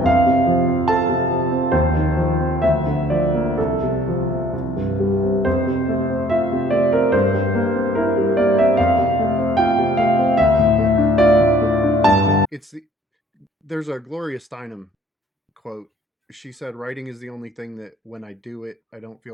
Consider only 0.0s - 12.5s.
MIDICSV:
0, 0, Header, 1, 2, 480
1, 0, Start_track
1, 0, Key_signature, -1, "major"
1, 0, Tempo, 829876
1, 33, Time_signature, 2, 2, 24, 8
1, 994, Tempo, 898204
1, 1474, Tempo, 946372
1, 2914, Tempo, 834492
1, 4354, Tempo, 805369
1, 6274, Tempo, 862069
1, 6984, End_track
2, 0, Start_track
2, 0, Title_t, "Grand piano"
2, 0, Program_c, 0, 0
2, 0, Control_c, 0, 64, 127
2, 20, Note_on_c, 0, 41, 46
2, 33, Note_on_c, 0, 77, 75
2, 42, Control_c, 0, 64, 0
2, 147, Control_c, 0, 64, 127
2, 151, Note_on_c, 0, 48, 30
2, 271, Note_on_c, 0, 53, 37
2, 339, Note_off_c, 0, 48, 0
2, 392, Note_on_c, 0, 60, 32
2, 459, Note_off_c, 0, 53, 0
2, 506, Note_off_c, 0, 77, 0
2, 507, Note_on_c, 0, 81, 65
2, 511, Note_on_c, 0, 69, 40
2, 581, Note_off_c, 0, 60, 0
2, 631, Note_on_c, 0, 48, 31
2, 702, Note_off_c, 0, 69, 0
2, 751, Note_on_c, 0, 53, 30
2, 823, Note_off_c, 0, 48, 0
2, 874, Note_on_c, 0, 60, 35
2, 946, Note_off_c, 0, 53, 0
2, 964, Note_off_c, 0, 41, 0
2, 992, Note_on_c, 0, 72, 60
2, 995, Note_off_c, 0, 81, 0
2, 995, Note_on_c, 0, 39, 43
2, 996, Note_off_c, 0, 60, 0
2, 1005, Control_c, 0, 64, 0
2, 1102, Control_c, 0, 64, 127
2, 1109, Note_on_c, 0, 51, 28
2, 1235, Note_on_c, 0, 53, 31
2, 1300, Note_off_c, 0, 51, 0
2, 1357, Note_on_c, 0, 60, 30
2, 1427, Note_off_c, 0, 53, 0
2, 1460, Note_off_c, 0, 39, 0
2, 1473, Note_off_c, 0, 72, 0
2, 1474, Note_on_c, 0, 76, 59
2, 1477, Note_off_c, 0, 60, 0
2, 1480, Note_on_c, 0, 38, 37
2, 1483, Control_c, 0, 64, 0
2, 1579, Control_c, 0, 64, 127
2, 1600, Note_on_c, 0, 50, 28
2, 1715, Note_off_c, 0, 76, 0
2, 1719, Note_on_c, 0, 74, 45
2, 1722, Note_on_c, 0, 53, 29
2, 1791, Note_off_c, 0, 50, 0
2, 1842, Note_on_c, 0, 58, 28
2, 1914, Note_off_c, 0, 53, 0
2, 1948, Note_off_c, 0, 38, 0
2, 1960, Note_on_c, 0, 69, 46
2, 1962, Note_off_c, 0, 58, 0
2, 1962, Note_off_c, 0, 74, 0
2, 1966, Note_on_c, 0, 36, 36
2, 1970, Control_c, 0, 64, 0
2, 2056, Control_c, 0, 64, 127
2, 2088, Note_on_c, 0, 48, 24
2, 2214, Note_on_c, 0, 53, 28
2, 2278, Note_off_c, 0, 48, 0
2, 2325, Note_on_c, 0, 60, 25
2, 2400, Note_off_c, 0, 53, 0
2, 2431, Note_off_c, 0, 36, 0
2, 2443, Note_off_c, 0, 69, 0
2, 2444, Note_off_c, 0, 60, 0
2, 2444, Note_on_c, 0, 36, 34
2, 2453, Control_c, 0, 64, 0
2, 2556, Control_c, 0, 64, 127
2, 2564, Note_on_c, 0, 43, 22
2, 2682, Note_on_c, 0, 55, 25
2, 2756, Note_off_c, 0, 43, 0
2, 2799, Note_on_c, 0, 60, 27
2, 2870, Note_off_c, 0, 55, 0
2, 2901, Note_off_c, 0, 36, 0
2, 2909, Note_on_c, 0, 72, 56
2, 2912, Note_on_c, 0, 41, 36
2, 2913, Note_off_c, 0, 60, 0
2, 2927, Control_c, 0, 64, 0
2, 3031, Control_c, 0, 64, 127
2, 3036, Note_on_c, 0, 48, 27
2, 3160, Note_on_c, 0, 57, 33
2, 3234, Note_off_c, 0, 48, 0
2, 3284, Note_on_c, 0, 60, 29
2, 3355, Note_off_c, 0, 57, 0
2, 3397, Note_on_c, 0, 76, 62
2, 3400, Note_off_c, 0, 72, 0
2, 3403, Note_on_c, 0, 65, 33
2, 3476, Note_off_c, 0, 60, 0
2, 3527, Note_on_c, 0, 48, 27
2, 3594, Note_off_c, 0, 65, 0
2, 3632, Note_on_c, 0, 74, 52
2, 3639, Note_off_c, 0, 76, 0
2, 3640, Note_on_c, 0, 57, 32
2, 3715, Note_off_c, 0, 48, 0
2, 3756, Note_off_c, 0, 74, 0
2, 3760, Note_on_c, 0, 60, 33
2, 3760, Note_on_c, 0, 70, 54
2, 3830, Note_off_c, 0, 57, 0
2, 3854, Note_off_c, 0, 41, 0
2, 3872, Note_on_c, 0, 72, 64
2, 3877, Note_on_c, 0, 43, 44
2, 3878, Note_off_c, 0, 60, 0
2, 3879, Note_off_c, 0, 70, 0
2, 3888, Control_c, 0, 64, 0
2, 3986, Control_c, 0, 64, 127
2, 3996, Note_on_c, 0, 55, 29
2, 4118, Note_on_c, 0, 58, 35
2, 4187, Note_off_c, 0, 55, 0
2, 4234, Note_on_c, 0, 60, 33
2, 4308, Note_off_c, 0, 58, 0
2, 4350, Note_on_c, 0, 70, 55
2, 4351, Note_off_c, 0, 72, 0
2, 4354, Note_on_c, 0, 64, 35
2, 4428, Note_off_c, 0, 60, 0
2, 4482, Note_on_c, 0, 55, 29
2, 4550, Note_off_c, 0, 64, 0
2, 4596, Note_off_c, 0, 70, 0
2, 4598, Note_on_c, 0, 74, 57
2, 4603, Note_on_c, 0, 58, 35
2, 4673, Note_off_c, 0, 55, 0
2, 4719, Note_off_c, 0, 74, 0
2, 4726, Note_on_c, 0, 76, 64
2, 4730, Note_on_c, 0, 60, 39
2, 4794, Note_off_c, 0, 58, 0
2, 4816, Note_off_c, 0, 43, 0
2, 4839, Note_on_c, 0, 77, 71
2, 4844, Note_off_c, 0, 76, 0
2, 4845, Note_on_c, 0, 41, 44
2, 4846, Note_off_c, 0, 60, 0
2, 4851, Control_c, 0, 64, 0
2, 4935, Control_c, 0, 64, 127
2, 4964, Note_on_c, 0, 48, 33
2, 5089, Note_on_c, 0, 57, 40
2, 5155, Note_off_c, 0, 48, 0
2, 5203, Note_on_c, 0, 60, 36
2, 5277, Note_off_c, 0, 57, 0
2, 5313, Note_on_c, 0, 79, 70
2, 5319, Note_off_c, 0, 77, 0
2, 5320, Note_on_c, 0, 65, 40
2, 5392, Note_off_c, 0, 60, 0
2, 5440, Note_on_c, 0, 48, 33
2, 5510, Note_off_c, 0, 65, 0
2, 5554, Note_off_c, 0, 79, 0
2, 5554, Note_on_c, 0, 77, 68
2, 5557, Note_on_c, 0, 57, 36
2, 5630, Note_off_c, 0, 48, 0
2, 5680, Note_on_c, 0, 60, 38
2, 5748, Note_off_c, 0, 57, 0
2, 5775, Note_off_c, 0, 41, 0
2, 5793, Note_on_c, 0, 76, 77
2, 5795, Note_off_c, 0, 77, 0
2, 5798, Note_off_c, 0, 60, 0
2, 5799, Note_on_c, 0, 38, 47
2, 5807, Control_c, 0, 64, 0
2, 5884, Control_c, 0, 64, 127
2, 5922, Note_on_c, 0, 45, 34
2, 6037, Note_on_c, 0, 57, 42
2, 6109, Note_off_c, 0, 45, 0
2, 6153, Note_on_c, 0, 62, 40
2, 6227, Note_off_c, 0, 57, 0
2, 6272, Note_off_c, 0, 76, 0
2, 6274, Note_on_c, 0, 74, 75
2, 6279, Note_on_c, 0, 65, 42
2, 6343, Note_off_c, 0, 62, 0
2, 6398, Note_on_c, 0, 45, 35
2, 6465, Note_off_c, 0, 65, 0
2, 6513, Note_on_c, 0, 57, 43
2, 6591, Note_off_c, 0, 45, 0
2, 6638, Note_on_c, 0, 62, 40
2, 6710, Note_off_c, 0, 57, 0
2, 6736, Note_off_c, 0, 38, 0
2, 6754, Note_on_c, 0, 81, 93
2, 6756, Note_on_c, 0, 43, 48
2, 6758, Note_off_c, 0, 62, 0
2, 6758, Note_off_c, 0, 74, 0
2, 6767, Control_c, 0, 64, 0
2, 6854, Control_c, 0, 64, 127
2, 6876, Note_on_c, 0, 50, 36
2, 6984, Note_off_c, 0, 43, 0
2, 6984, Note_off_c, 0, 50, 0
2, 6984, Note_off_c, 0, 81, 0
2, 6984, End_track
0, 0, End_of_file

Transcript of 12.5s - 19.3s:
it's the there's a Gloria Steinem quote. She said, "Writing is the only thing that when I do it, I don't feel